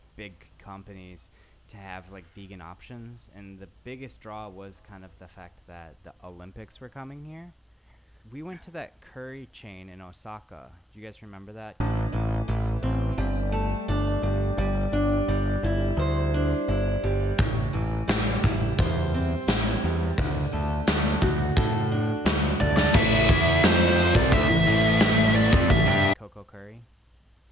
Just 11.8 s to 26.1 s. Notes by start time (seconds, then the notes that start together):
Already playing: A1 A2
12.12 A1 E3
12.48 A1 E3
12.83 A1 C4
13.18 G1 G3
13.52 A3
13.88 G1 D4
14.22 G1 G3
14.57 G1 G3
14.92 G1 D4
15.28 G1 G3
15.63 G1 E4
15.97 D2 C5
16.34 D4
16.68 G1 E4
17.03 G1 G3
17.38 A1 A2, kick, open hi-hat
17.73 A1 E3
18.08 A1 G3, snare, open hi-hat
18.43 A1 E4, kick
18.78 E2 C5, kick, open hi-hat
19.14 C4
19.48 A1 E4, snare, open hi-hat
19.83 E2 G3
20.18 D2 D3, kick, open hi-hat
20.53 D2 A3
20.87 D2 A3, snare, open hi-hat
21.22 D2 F#4, kick
21.57 A2 A4, kick, open hi-hat
21.92 D4
22.25 D2 F#4, snare, open hi-hat
22.60 D2 A3 D5, kick
22.77 D5, snare
22.94 A1 A2 E3 A3 E5, kick, crash
23.29 E2 E3 B3 E4, kick, open hi-hat
23.63 F2 F3 C4 F4 C5, snare, open hi-hat
23.97 open hi-hat
24.15 C2 C3 G3 D5, kick
24.32 D2 D3 A3 E5, kick, open hi-hat
24.49 A1 A2 E3
24.66 A1 A2 E3 A3, open hi-hat
25.00 snare, open hi-hat
25.35 D5, open hi-hat
25.52 F2 F3 C4 D5, kick
25.69 A1 A2 E3 E5, kick, open hi-hat
25.86 G2 G3 D4 G4
26.05 open hi-hat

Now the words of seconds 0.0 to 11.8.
big companies to have like vegan options, and the biggest draw was kind of the fact that the Olympics were coming here. We went to that curry chain in Osaka. Do you guys remember that